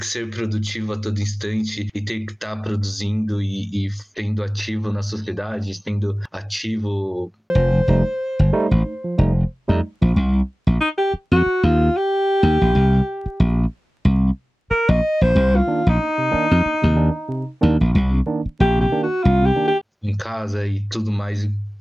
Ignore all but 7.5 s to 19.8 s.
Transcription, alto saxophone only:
7.50 9.46 C5 loud
10.81 10.89 D#4 medium
10.98 11.12 G4 medium
11.32 11.66 F#4 loud
11.64 11.99 F4 loud
11.97 13.59 G4 loud
14.70 14.91 A#4 loud
14.89 15.23 D#5 loud
15.22 15.57 C5 loud
15.56 15.90 F4 medium
15.89 17.50 D#4 medium
18.61 18.80 G4 loud
18.81 19.01 G4 medium
19.03 19.25 F#4 medium
19.23 19.47 F4 loud
19.46 19.67 G4 loud
19.68 19.78 G4 loud

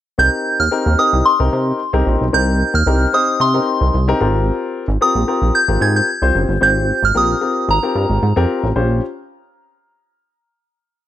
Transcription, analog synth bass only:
0.19 0.29 C2 loud
0.60 0.69 D#2 medium
0.86 0.96 D#2 medium
1.13 1.22 C2 medium
1.40 1.49 C2 loud
1.53 1.73 C3 loud
1.94 2.03 C2 medium
2.06 2.17 A#1 loud
2.21 2.30 B1 medium
2.33 2.63 C2 loud
2.74 2.83 D#2 medium
2.86 3.06 C2 medium
3.40 3.60 C3 loud
3.81 3.90 C2 medium
3.94 4.14 C2 loud
4.21 4.51 G#1 loud
4.88 4.97 G#1 loud
5.15 5.24 A#1 medium
5.42 5.51 A#1 medium
5.68 5.78 G#1 loud
5.81 6.01 G#2 loud
6.22 6.31 C2 medium
6.35 6.45 F#1 loud
6.49 6.58 G1 medium
6.62 6.92 G#1 loud
7.03 7.12 G#1 medium
7.15 7.35 A#1 medium
7.69 7.79 G#1 loud
7.95 8.06 G2 loud
8.10 8.19 G#1 medium
8.23 8.33 G#2 medium
8.37 8.46 F2 medium
8.63 8.73 A1 medium
8.76 9.01 A#1 loud

